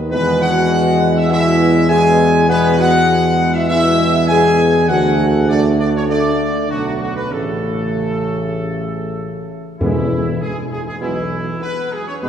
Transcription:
Already playing: tuba D#2
0.10 tuba E2, trombone section B2 G#3, french horn section B3, trumpet section B4
0.42 french horn section F#4, trumpet section F#5
1.16 french horn section E4, trumpet section E5
1.30 trombone section B2 G#3, french horn section E4, trumpet section E5
1.89 trombone section B2 G#3, french horn section G#4, trumpet section G#5
2.48 trombone section B2 G#3, french horn section B3, trumpet section B4
2.78 french horn section F#4, trumpet section F#5
3.54 french horn section E4, trumpet section E5
3.68 trombone section B2 G#3, french horn section E4, trumpet section E5
4.28 trombone section B2 G#3, french horn section G#4, trumpet section G#5
4.88 tuba D2, trombone section D3 A3, french horn section F#4, trumpet section F#5
5.48 trombone section D3 A3, french horn section D4, trumpet section D5
5.80 french horn section D4, trumpet section D5
5.95 french horn section C#4, trumpet section C#5
6.08 trombone section D3 A3, french horn section D4, trumpet section D5
6.69 tuba B1, trombone section D3 A3, french horn section F#3, trumpet section F#4
7.01 french horn section F#3, trumpet section F#4
7.16 french horn section B3, trumpet section B4
7.30 tuba A1, trombone section C#3 A3, french horn section A3, trumpet section A4
9.80 timpani E2, tuba E2, trombone section B2 G#3, french horn section E3, trumpet section E4
10.41 french horn section G#3, trumpet section G#4
10.72 french horn section G#3, trumpet section G#4
10.87 french horn section G#3, trumpet section G#4
11.01 tuba B1, trombone section B2 G#3, french horn section E3, trumpet section E4
11.62 french horn section B3, trumpet section B4
11.92 french horn section G#3, trumpet section G#4
12.07 french horn section C#4, trumpet section C#5
12.22 tuba E2, trombone section B2 G#3, french horn section B3, trumpet section B4

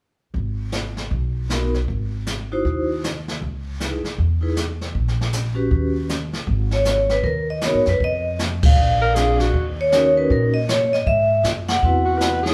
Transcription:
0.34 upright bass G#1, brush sweep, kick
0.72 snare, hi-hat pedal
0.97 snare
1.11 upright bass B1, brush sweep, kick
1.49 vibraphone B3 D#4 F#4 A#4, snare, hi-hat pedal
1.74 snare
1.88 upright bass G#1, brush sweep, kick
2.26 snare, hi-hat pedal
2.52 vibraphone D#4 E4 F#4 C5
2.65 upright bass D#2, brush sweep, kick
3.04 snare, hi-hat pedal
3.28 snare
3.41 upright bass C#2, brush sweep, kick
3.80 vibraphone D#4 E4 G#4 B4, snare, hi-hat pedal
4.03 muted upright bass stroke, snare
4.18 upright bass E2, brush sweep, kick
4.41 vibraphone D#4 E4 G#4 B4
4.56 snare, hi-hat pedal
4.81 snare
4.95 upright bass A#1, brush sweep, kick
5.08 snare
5.21 snare
5.33 snare, hi-hat pedal
5.54 vibraphone C#4 F#4 G4 B4
5.71 upright bass D#2, brush sweep, kick
6.09 snare, hi-hat pedal
6.32 muted upright bass stroke, snare
6.47 upright bass G#1, brush sweep, kick
6.71 vibraphone C#5, snare
6.85 snare, hi-hat pedal
7.09 vibraphone B4, snare
7.23 upright bass D#2, vibraphone A#4, brush sweep, kick
7.50 vibraphone D#5
7.61 vibraphone B3 D#4 F#4 A#4, snare, hi-hat pedal
7.66 vibraphone C#5
7.74 upright bass G#2
7.85 upright bass F#2, vibraphone B4, snare
8.00 upright bass F2, vibraphone D#5, brush sweep, kick
8.39 snare, hi-hat pedal
8.63 upright bass A1, vibraphone F5, kick, ride
8.76 upright bass A#1, brush sweep
9.02 tenor saxophone A#4
9.15 vibraphone C4 D4 F4 G#4, tenor saxophone G#4, snare, hi-hat pedal
9.39 tenor saxophone F#4, snare
9.54 upright bass D#2, brush sweep, kick
9.81 vibraphone C#5
9.92 vibraphone C#4 D#4 F#4 A#4, snare, hi-hat pedal
10.17 vibraphone B4
10.30 upright bass A#2, vibraphone A#4, brush sweep, kick
10.54 vibraphone D#5
10.68 vibraphone C#5, snare, hi-hat pedal
10.93 vibraphone D#5, snare
11.06 upright bass G#2, vibraphone E5, brush sweep, kick
11.43 upright bass F#2, snare, hi-hat pedal
11.69 vibraphone F#5, snare
11.83 upright bass E2, vibraphone C4 E4 F#4 B4, brush sweep, kick
12.05 tenor saxophone F#4
12.18 tenor saxophone B4, snare, hi-hat pedal
12.43 vibraphone D#4 E4 G#4 C#5, tenor saxophone G#4, snare

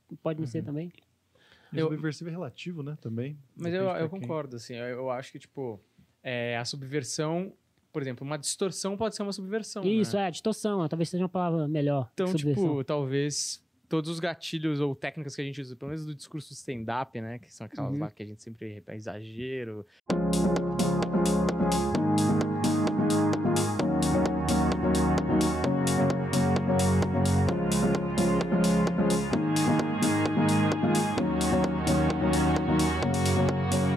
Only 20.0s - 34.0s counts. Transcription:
20.10 string section C#2 C#3 F4 G#4, grand piano F3 G#3 C#4 F4, kick
20.33 open hi-hat
20.44 grand piano F3 G#3 C#4 F4
20.56 kick
20.79 grand piano F3 G#3 C#4 F4, open hi-hat
21.02 kick
21.13 grand piano F3 G#3 C#4 F4
21.26 open hi-hat
21.49 kick
21.59 grand piano F3 G#3 C#4 G#4
21.72 open hi-hat
21.94 string section G#2 D#3 A#3, grand piano D#3 G#3 A#3 D#4, kick
22.18 open hi-hat
22.29 grand piano D#3 G#3 A#3 D#4
22.41 kick
22.63 grand piano D#3 G#3 A#3 D#4, open hi-hat
22.87 kick
22.98 grand piano D#3 G#3 A#3 D#4
23.10 open hi-hat
23.33 kick
23.44 grand piano D#3 G#3 A#3 F4
23.56 open hi-hat
23.79 string section D#2 D#3 C#4 F#4, grand piano D#3 F#3 A#3 C#4, kick
24.02 open hi-hat
24.13 grand piano D#3 F#3 A#3 C#4
24.26 kick
24.48 grand piano D#3 F#3 A#3 C#4, open hi-hat
24.72 kick
24.83 grand piano D#3 F#3 A#3 C#4
24.95 open hi-hat
25.18 kick
25.29 grand piano D#3 F#3 A#3 D#4
25.41 open hi-hat
25.63 string section F#2 C#3 A#3, grand piano C#3 F#3 A#3 C#4, kick
25.87 open hi-hat
25.98 grand piano C#3 F#3 A#3 C#4
26.10 kick
26.33 grand piano C#3 F#3 A#3 C#4, open hi-hat
26.56 kick
26.67 grand piano C#3 F#3 A#3 C#4
26.79 open hi-hat
27.02 kick
27.13 grand piano C#3 F#3 A#3 C#4
27.25 open hi-hat
27.48 string section C#2 G#3 F4, grand piano F3 G#3 C#4 F4, kick
27.72 open hi-hat
27.83 grand piano F3 G#3 C#4 F4
27.95 kick
28.17 grand piano F3 G#3 C#4 F4, open hi-hat
28.41 kick
28.52 grand piano F3 G#3 C#4 F4
28.64 open hi-hat
28.87 kick
28.98 grand piano F3 G#3 C#4 G#4
29.10 open hi-hat
29.32 string section G#2 D#3 A#3 G#4, grand piano D#3 G#3 A#3 D#4, kick
29.56 open hi-hat
29.67 grand piano D#3 G#3 A#3 D#4
29.79 kick
30.02 grand piano D#3 G#3 A#3 D#4, open hi-hat
30.26 kick
30.36 grand piano D#3 G#3 A#3 D#4
30.49 open hi-hat
30.72 kick
30.83 grand piano D#3 G#3 A#3 F4
30.95 open hi-hat
31.17 string section D#2 D#3 C#4 F#4, grand piano D#3 F#3 A#3 C#4, kick
31.41 open hi-hat
31.52 grand piano D#3 F#3 A#3 C#4
31.64 kick
31.87 grand piano D#3 F#3 A#3 C#4, open hi-hat
32.10 kick
32.21 grand piano D#3 F#3 A#3 C#4
32.33 open hi-hat
32.56 kick
32.67 grand piano D#3 F#3 A#3 D#4
32.79 open hi-hat
33.02 string section F#2 C#3 A#3, grand piano C#3 F#3 A#3 C#4, kick
33.14 open hi-hat
33.26 open hi-hat
33.37 grand piano C#3 F#3 A#3 C#4
33.49 kick
33.71 grand piano C#3 F#3 A#3 C#4, open hi-hat

